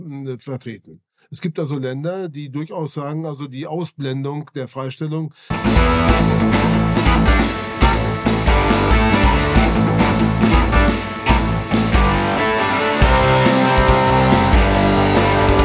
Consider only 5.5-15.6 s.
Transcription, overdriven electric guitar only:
5.55 muted overdriven electric guitar stroke medium
5.65 5.75 A2 medium
5.65 5.75 E3 medium
5.76 6.07 E3 medium
5.76 6.08 B3 medium
5.76 6.09 E4 medium
6.07 6.18 A2 medium
6.07 6.18 E3 loud
6.19 6.29 A2 medium
6.19 6.29 E3 medium
6.30 6.39 A2 medium
6.30 6.39 E3 medium
6.40 6.52 A2 medium
6.40 6.51 E3 medium
6.52 6.62 G2 medium
6.52 6.63 D3 loud
6.64 6.72 A2 medium
6.64 6.73 E3 medium
6.73 6.91 A2 medium
6.73 6.91 E3 medium
6.95 7.05 A2 medium
6.95 7.04 E3 medium
7.05 7.15 E3 medium
7.05 7.15 B3 loud
7.15 7.27 A2 medium
7.15 7.25 E3 medium
7.26 7.37 G3 medium
7.26 7.38 D4 loud
7.81 7.92 C3 medium
7.81 7.93 G3 medium
7.93 8.10 A2 medium
7.93 8.10 E3 medium
8.26 8.43 A2 medium
8.26 8.43 E3 medium
8.46 8.89 G2 medium
8.46 8.90 D3 loud
8.46 8.91 G3 loud
8.91 9.12 A3 medium
8.91 9.12 E4 medium
8.91 9.13 A4 loud
9.12 9.22 G3 medium
9.12 9.23 D4 medium
9.23 9.32 C3 loud
9.23 9.34 G3 medium
9.33 9.54 D3 loud
9.33 9.55 A3 medium
9.33 9.56 D4 loud
9.54 9.63 A2 loud
9.54 9.65 E3 medium
9.65 9.74 A2 medium
9.65 9.75 E3 medium
9.76 9.86 A2 medium
9.76 9.86 E3 medium
9.87 9.99 A2 medium
9.87 9.98 E3 medium
9.98 10.09 G2 medium
9.98 10.09 D3 loud
10.09 10.18 A2 medium
10.09 10.19 E3 medium
10.20 10.38 A2 medium
10.20 10.38 E3 medium
10.41 10.51 A2 medium
10.41 10.50 E3 medium
10.51 10.61 E3 medium
10.51 10.62 B3 loud
10.61 10.74 A2 medium
10.61 10.72 E3 medium
10.72 10.84 G3 medium
10.72 10.84 D4 medium
11.27 11.37 C3 medium
11.27 11.37 G3 loud
11.38 11.56 A2 medium
11.38 11.56 E3 medium
11.71 11.89 A2 medium
11.71 11.89 E3 medium
11.92 12.36 G2 loud
11.92 12.37 D3 loud
11.92 12.37 G3 loud
12.37 12.58 A3 medium
12.37 12.59 E4 loud
12.37 12.60 A4 medium
12.58 12.68 G3 medium
12.58 12.70 D4 loud
12.68 12.78 C3 medium
12.68 12.79 G3 medium
12.78 13.00 D3 medium
12.78 13.01 A3 loud
12.78 13.02 D4 loud
13.00 13.65 C3 medium
13.00 13.68 G3 loud
13.06 13.63 C4 loud
13.64 14.52 G3 medium
13.64 14.50 C4 loud
13.70 14.53 C3 medium
14.52 15.14 G2 loud
14.52 15.17 D3 loud
14.57 15.18 G3 loud
15.15 15.65 G2 medium
15.15 15.65 D3 medium
15.21 15.65 G3 loud

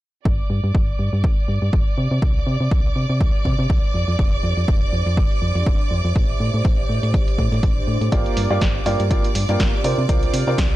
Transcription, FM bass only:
0.25 0.44 G1 loud
0.50 0.60 G2 loud
0.64 0.72 G2 medium
0.75 0.94 G1 medium
0.99 1.09 G2 medium
1.13 1.25 G2 medium
1.24 1.34 G1 medium
1.48 1.59 G2 medium
1.62 1.70 G2 medium
1.73 1.83 G1 medium
1.98 2.08 C3 medium
2.11 2.19 C3 loud
2.22 2.41 C2 medium
2.47 2.57 C3 loud
2.61 2.69 C3 medium
2.71 2.90 C2 medium
2.96 3.06 C3 medium
3.10 3.22 C3 medium
3.21 3.31 C2 medium
3.45 3.55 C3 medium
3.59 3.67 C3 medium
3.70 3.80 C2 medium
3.94 4.05 F2 medium
4.08 4.16 F2 medium
4.19 4.38 F1 medium
4.43 4.54 F2 loud
4.57 4.65 F2 medium
4.68 4.87 F1 medium
4.93 5.03 F2 medium
5.06 5.19 F2 medium
5.17 5.28 F1 medium
5.42 5.52 F2 medium
5.55 5.64 F2 medium
5.67 5.77 F1 medium
5.91 6.01 F2 medium
6.05 6.13 F2 loud
6.16 6.35 A1 medium
6.40 6.50 A2 loud
6.54 6.62 A2 medium
6.65 6.84 A1 medium
6.89 7.00 A2 medium
7.03 7.15 A2 medium
7.14 7.24 A1 medium
7.38 7.49 A2 medium
7.52 7.60 A2 loud
7.63 7.82 A1 medium
7.87 7.98 A2 medium
8.01 8.09 A2 medium
8.12 8.31 G1 loud
8.37 8.47 G2 loud
8.51 8.59 G2 medium
8.61 8.81 G1 medium
8.86 8.96 G2 medium
9.00 9.12 G2 medium
9.11 9.21 G1 medium
9.35 9.45 G2 medium
9.49 9.57 G2 medium
9.60 9.70 G1 medium
9.84 9.95 C3 medium
9.98 10.06 C3 loud
10.09 10.28 C2 loud
10.34 10.44 C3 loud
10.47 10.55 C3 medium
10.58 10.76 C2 medium

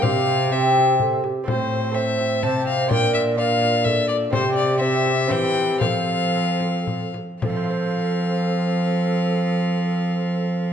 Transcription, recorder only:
0.04 0.51 G4 medium
0.53 0.95 G4 medium
1.01 1.26 A4 medium
1.24 1.47 G4 medium
1.47 1.92 C5 medium
1.95 2.41 C5 medium
2.42 2.92 C5 medium
2.91 3.38 A#4 medium
3.39 3.88 A#4 medium
3.87 4.36 A4 medium
4.34 4.81 G4 medium
4.82 5.30 G4 medium
5.31 5.83 G4 medium
5.82 7.15 A4 medium
5.82 5.87 A#4 medium
7.43 10.72 A4 medium

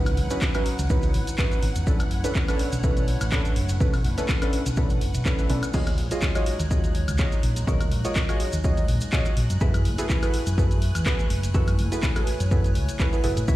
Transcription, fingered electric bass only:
0.00 0.19 C#2 loud
0.17 0.28 G#1 medium
0.79 1.11 C#2 medium
1.14 1.25 G#1 medium
1.63 1.73 G#1 medium
1.76 1.85 E2 loud
1.87 2.11 B1 loud
2.11 2.22 F#1 medium
2.72 3.17 B1 medium
3.21 3.30 A1 loud
3.56 3.76 F#1 medium
3.80 4.06 B1 loud
4.05 4.15 F#1 medium
4.66 4.98 B1 medium
5.01 5.12 F#1 medium
5.15 5.24 B1 loud
5.50 5.61 B1 loud
5.74 5.98 D#2 loud
5.98 6.09 A#1 medium
6.60 7.04 D#2 medium
7.08 7.17 C#2 loud
7.43 7.64 A#1 medium
7.67 7.92 D#2 loud
7.92 8.03 A#1 medium
8.53 8.85 D#2 medium
8.88 8.99 A#1 medium
9.37 9.48 A#1 medium
9.50 9.59 F#2 loud
9.61 9.87 F#2 loud
9.85 9.96 F#1 medium
10.47 10.91 F#2 medium
10.95 11.04 E2 loud
11.30 11.51 F#1 medium
11.55 11.80 F#2 loud
11.79 11.90 F#1 medium
12.40 12.72 F#2 medium
12.75 12.86 C#2 medium
13.24 13.35 F#1 medium
13.37 13.46 A2 loud
13.48 13.56 C#2 loud

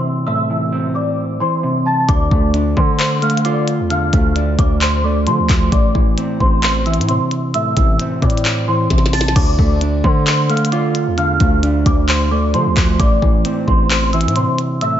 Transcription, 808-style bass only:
2.09 2.30 D2 loud
2.31 2.75 D2 loud
2.77 3.81 D3 loud
3.80 4.11 E2 loud
4.13 4.57 D2 loud
4.59 5.28 D2 loud
5.27 5.40 D3 loud
5.39 5.49 D2 loud
5.49 5.71 D2 loud
5.72 5.94 A1 loud
5.95 6.17 A1 loud
6.40 6.99 A1 loud
6.98 7.20 A2 loud
7.77 7.99 A1 loud
8.22 8.88 A2 loud
8.90 9.27 A1 loud
9.25 9.35 A#1 loud
9.36 9.58 D2 loud
9.59 10.02 D2 loud
10.04 11.09 D3 loud
11.07 11.39 E2 loud
11.40 11.84 D2 loud
11.86 12.56 D2 loud
12.54 12.68 D3 loud
12.66 12.76 D2 loud
12.77 12.99 D2 loud
13.00 13.21 A1 loud
13.22 13.44 A1 loud
13.68 14.27 A1 loud
14.25 14.47 A2 loud

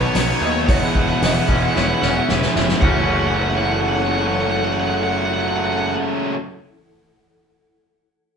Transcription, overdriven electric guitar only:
0.05 0.12 C#5 medium
0.14 0.19 C#5 loud
0.19 0.27 C#5 medium
0.28 0.35 C#5 medium
0.35 0.42 C#5 medium
0.42 0.50 C#5 medium
0.50 0.58 C#5 medium
0.59 0.66 C#5 medium
0.66 0.74 C#5 medium
0.66 0.77 F#5 loud
0.77 0.85 F#5 medium
0.85 0.91 F#5 loud
0.91 0.99 F#5 medium
0.99 1.07 F#5 loud
1.08 1.15 F#5 medium
1.16 1.23 F#5 loud
1.24 1.31 F#5 medium
1.32 1.39 F#5 loud
1.39 1.46 F#5 medium
1.47 1.54 F#5 loud
1.55 1.62 F#5 medium
1.62 1.70 F#5 loud
1.70 1.78 F#5 medium
1.78 1.85 F#5 loud
1.86 1.93 F#5 medium
1.94 2.01 F#5 medium
2.02 2.08 F#5 medium
2.08 2.16 F#5 medium
2.17 2.25 F#5 medium
2.81 2.89 F#5 medium
2.89 2.97 F#5 medium
2.97 3.03 F#5 medium
3.04 3.11 F#5 medium
3.12 3.19 F#5 medium
3.19 3.27 F#5 medium
3.27 3.34 F#5 medium
3.35 3.42 F#5 medium
3.42 3.49 F#5 medium
3.50 3.57 F#5 medium
3.58 3.65 F#5 medium
3.65 3.72 F#5 medium
3.72 3.80 F#5 medium
3.81 3.88 F#5 medium
3.89 3.95 F#5 medium
3.96 4.03 F#5 medium
4.03 4.11 F#5 medium
4.11 4.18 F#5 medium
4.19 4.26 F#5 medium
4.26 4.33 F#5 medium
4.34 4.40 F#5 medium
4.41 4.49 F#5 medium
4.50 4.56 F#5 medium
4.56 4.64 F#5 medium
4.65 4.72 F#5 medium
4.72 4.79 F#5 medium
4.80 4.87 F#5 medium
4.88 4.94 F#5 medium
4.94 5.02 F#5 medium
5.03 5.09 F#5 medium
5.10 5.17 F#5 medium
5.18 5.25 F#5 medium
5.26 5.33 F#5 medium
5.33 5.40 F#5 medium
5.40 5.48 F#5 medium
5.48 5.56 F#5 medium
5.56 5.64 F#5 medium
5.64 5.72 F#5 medium
5.72 5.77 F#5 medium
5.78 5.85 F#5 medium
5.87 5.94 F#5 medium

